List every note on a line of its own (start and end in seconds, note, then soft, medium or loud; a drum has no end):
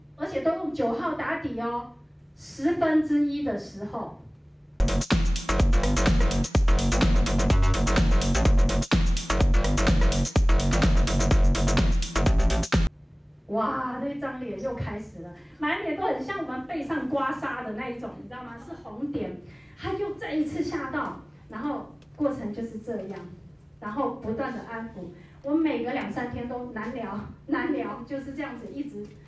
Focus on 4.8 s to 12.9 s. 4.80 4.99 F#1 loud
4.88 open hi-hat loud
5.01 closed hi-hat medium
5.01 shaker medium
5.12 kick loud
5.12 snare loud
5.12 closed hi-hat medium
5.12 shaker medium
5.25 shaker soft
5.36 open hi-hat loud
5.49 5.71 F#1 loud
5.49 closed hi-hat medium
5.49 shaker medium
5.60 kick loud
5.60 closed hi-hat medium
5.60 shaker medium
5.73 5.94 G1 medium
5.73 shaker soft
5.83 cross-stick medium
5.83 open hi-hat loud
5.96 6.42 F#1 loud
5.96 closed hi-hat medium
5.96 shaker medium
6.07 kick loud
6.07 snare loud
6.07 closed hi-hat medium
6.07 shaker medium
6.20 cross-stick medium
6.20 shaker soft
6.31 open hi-hat loud
6.44 closed hi-hat medium
6.44 shaker medium
6.55 kick loud
6.55 closed hi-hat medium
6.55 shaker medium
6.68 6.90 F#1 loud
6.68 shaker soft
6.79 open hi-hat loud
6.92 7.01 G1 loud
6.92 closed hi-hat medium
6.92 shaker medium
7.02 7.25 F#1 loud
7.02 kick loud
7.02 snare loud
7.02 closed hi-hat medium
7.02 shaker medium
7.16 shaker soft
7.26 7.48 F#1 loud
7.26 open hi-hat loud
7.39 closed hi-hat medium
7.39 shaker medium
7.50 7.72 F#2 loud
7.50 kick loud
7.50 closed hi-hat medium
7.50 shaker medium
7.63 shaker soft
7.74 7.85 F#1 loud
7.74 open hi-hat loud
7.87 8.33 F#1 loud
7.87 closed hi-hat medium
7.87 shaker medium
7.97 kick loud
7.97 snare loud
7.97 closed hi-hat medium
7.97 shaker medium
8.11 shaker soft
8.21 open hi-hat loud
8.35 8.44 A1 loud
8.35 closed hi-hat medium
8.35 shaker medium
8.45 8.80 F#1 loud
8.45 kick loud
8.45 closed hi-hat medium
8.45 shaker medium
8.59 shaker soft
8.69 open hi-hat loud
8.82 closed hi-hat medium
8.82 shaker medium
8.93 kick loud
8.93 snare loud
8.93 closed hi-hat medium
8.93 shaker medium
9.06 shaker soft
9.17 open hi-hat loud
9.30 9.52 F#1 loud
9.30 closed hi-hat medium
9.30 shaker medium
9.41 kick loud
9.41 closed hi-hat medium
9.41 shaker medium
9.54 9.75 G1 loud
9.54 shaker soft
9.64 cross-stick medium
9.64 open hi-hat loud
9.78 10.23 F#1 loud
9.78 closed hi-hat medium
9.78 shaker medium
9.88 kick loud
9.88 snare loud
9.88 closed hi-hat medium
9.88 shaker medium
10.01 cross-stick medium
10.01 shaker soft
10.12 open hi-hat loud
10.25 closed hi-hat medium
10.25 shaker medium
10.36 kick loud
10.36 closed hi-hat medium
10.36 shaker medium
10.49 10.71 F#1 loud
10.49 shaker soft
10.60 open hi-hat loud
10.72 10.82 G1 medium
10.72 snare soft
10.72 closed hi-hat medium
10.72 shaker medium
10.83 11.05 F#1 loud
10.83 kick loud
10.83 snare loud
10.83 closed hi-hat medium
10.83 shaker medium
10.97 shaker soft
11.07 11.29 F#1 loud
11.07 open hi-hat loud
11.20 closed hi-hat medium
11.20 shaker medium
11.31 11.53 F#1 loud
11.31 kick loud
11.31 closed hi-hat medium
11.31 shaker medium
11.44 shaker soft
11.55 11.90 F#1 loud
11.55 open hi-hat loud
11.68 closed hi-hat medium
11.68 shaker medium
11.78 kick loud
11.78 snare loud
11.78 closed hi-hat medium
11.78 shaker medium
11.92 shaker soft
12.02 open hi-hat loud
12.16 12.25 F#1 loud
12.16 closed hi-hat medium
12.16 shaker medium
12.26 12.61 A1 loud
12.26 kick loud
12.26 closed hi-hat medium
12.26 shaker medium
12.40 shaker soft
12.50 open hi-hat loud
12.63 closed hi-hat medium
12.63 shaker medium
12.73 kick loud
12.73 snare loud
12.73 closed hi-hat medium
12.73 shaker medium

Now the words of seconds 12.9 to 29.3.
哇，那张脸又开始了，满脸都很像我们背上刮痧的那一种，你知道吗？是红点，他又再一次吓到，然后过程就是这样，然后不断的安抚，我每隔两三天都难聊 难聊，就是这样子，一直